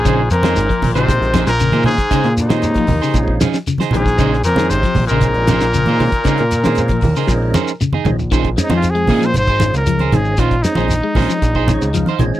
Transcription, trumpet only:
X:1
M:4/4
L:1/16
Q:1/4=116
K:Bbm
V:1 name="Trumpet"
A2 B4- B c4 B3 A2- | A2 E8 z4 A2- | A2 B2 c3 B8- B- | B12 z4 |
z2 E F A3 c c3 B3 A2 | F2 E12 z2 |]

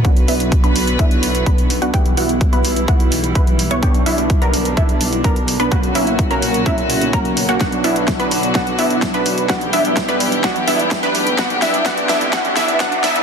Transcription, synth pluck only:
X:1
M:4/4
L:1/16
Q:1/4=127
K:Bm
V:1 name="Synth pluck"
f2 e3 b3 e4 b3 f | g2 f3 b3 f4 b3 c' | g2 e3 ^a3 e4 a3 b | f2 e3 ^a3 e4 a3 f |
f2 e3 b3 f2 e3 b3 | f2 e3 b3 f2 e3 b3 | f2 e2 f2 e2 f2 e2 f2 e2 |]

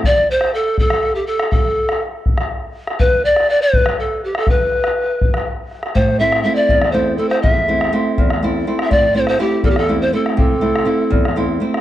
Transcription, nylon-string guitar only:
X:1
M:6/8
L:1/8
Q:3/8=81
K:Am
V:1 name="Nylon-string guitar"
z6 | z6 | z6 | z6 |
A,, [A,CE] [A,CE] E,, [A,CE] [A,CE] | E,, [A,CE] [A,CE] E,, [A,CE] [A,CE] | A,, [A,CE] [A,CE] E,, [A,CE] [A,CE] | C, [A,CE] [A,CE] E,, [A,CE] [A,CE] |]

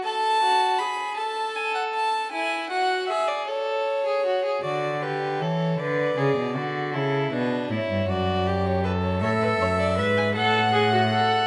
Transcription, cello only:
X:1
M:6/8
L:1/16
Q:3/8=52
K:D
V:1 name="Cello" clef=bass
z12 | z12 | D,4 E,2 D,2 C, B,, D,2 | C,2 B,,2 A,, G,, F,,6 |
A,,2 F,,2 ^G,,2 A,,6 |]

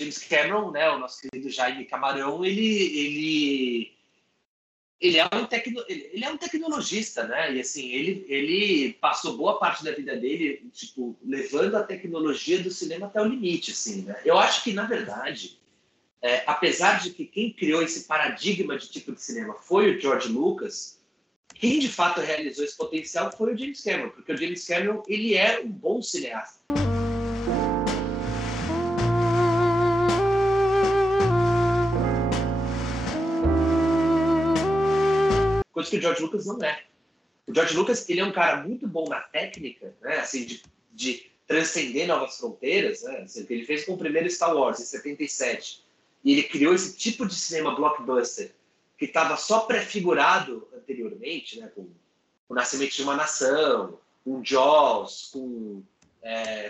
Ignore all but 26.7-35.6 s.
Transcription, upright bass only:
X:1
M:4/4
L:1/8
Q:"Swing" 1/4=54
K:Gdor
V:1 name="Upright bass" clef=bass
G,,,2- (3G,,, A,,, F,,, B,,,4 | B,,,3 z _E,,3 A,,, |]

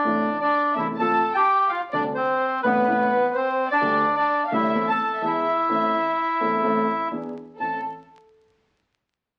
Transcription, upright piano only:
X:1
M:4/4
L:1/8
Q:1/4=128
K:Am
V:1 name="Upright piano" clef=bass
[A,,,A,,C,E,A,E] z2 [E,,,E,,C,E,A,E] [F,,C,F,A,F] z3 | [D,,C,D,G,A,D] z2 [A,,,A,,C,G,A,D] [A,,,A,,C,A,B,E] z3 | [D,,D,G,A,G] z2 [A,,,A,,D,G,A,G] [E,,E,A,CA] z [E,,E,^G,B,^G] z | [A,,,A,,E,A,CA] z2 [E,,,E,,E,A,CA] [A,,,A,,E,A,CA] z [E,,E,B,D^G] z |
[A,,,CEA] z6 z |]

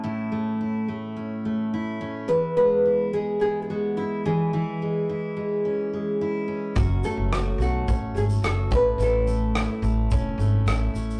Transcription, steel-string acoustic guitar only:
X:1
M:4/4
L:1/8
Q:1/4=107
K:Alyd
V:1 name="Steel-string acoustic guitar"
[A,,E] A, E A, C A, E C | [E,,E] G, E G, B, G, E E, | [E,E] G, E G, C G, E C | [F,,F] A, F A, C A, F A,, |
[A,,E] A, E A, C A, E C |]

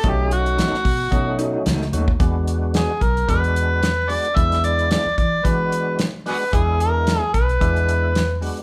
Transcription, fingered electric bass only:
X:1
M:4/4
L:1/16
Q:"Swing 16ths" 1/4=111
K:Emix
V:1 name="Fingered electric bass" clef=bass
B,,,4- B,,, z B,,2 B,,4 C,,2 ^D,,2 | E,,6 B,,,2 E,,8 | E,,4- E,, z E,2 E,8 | E,,6 B,,,2 E,,8 |]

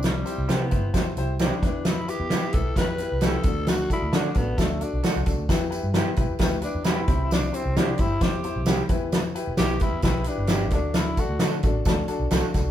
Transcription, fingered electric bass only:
X:1
M:4/4
L:1/16
Q:1/4=132
K:Em
V:1 name="Fingered electric bass" clef=bass
C,,3 C,, C,2 G,,,2 E,,2 C,,4 E,,2- | E,,3 E,, E,2 B,,,2 E,,3 C,,3 D,,2- | D,,3 D,, D,2 A,,,2 D,,3 B,,, z C,, C,, D,, | E,,3 G,,2 z B,, E,, D,,3 E,,3 C,,2- |
C,,3 C,, C,2 G,,,2 E,,3 C,,3 E,,2- | E,,3 E,,, B,,,3 E,, B,,,3 G,,,3 D,,2- | D,,3 D,, D,2 A,,,2 D,,2 z B,,, C,, z C,,2 |]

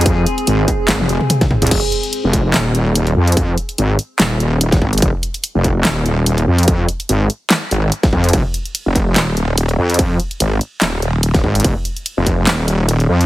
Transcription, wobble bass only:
X:1
M:4/4
L:1/16
Q:"Swing 16ths" 1/4=145
K:Fm
V:1 name="Wobble bass" clef=bass
F,,2 z2 A,,,2 z2 A,,, F,,,2 z4 C,, | F,,, z4 F,,,3 E,,,6 F,,2- | F,,2 z2 A,,,2 z2 E,,,6 A,,,2 | F,,, z4 F,,,3 E,,,6 F,,2- |
F,,2 z2 A,,,2 z4 A,,,2 z2 F,,2 | F,,, z4 F,,,3 E,,,6 F,,2- | F,,2 z2 A,,,2 z2 E,,,6 A,,,2 | F,,, z4 F,,,3 E,,,6 F,,2 |]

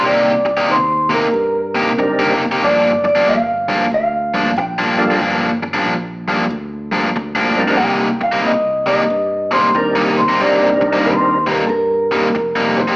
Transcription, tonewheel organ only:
X:1
M:4/4
L:1/8
Q:"Swing" 1/4=93
K:Cdor
V:1 name="Tonewheel organ"
z6 [G,CDEB] z | z6 z [G,B,DFA] | z6 z [G,CDEB] | z6 [G,CDEB] z |
[G,CDEB]3 z4 z |]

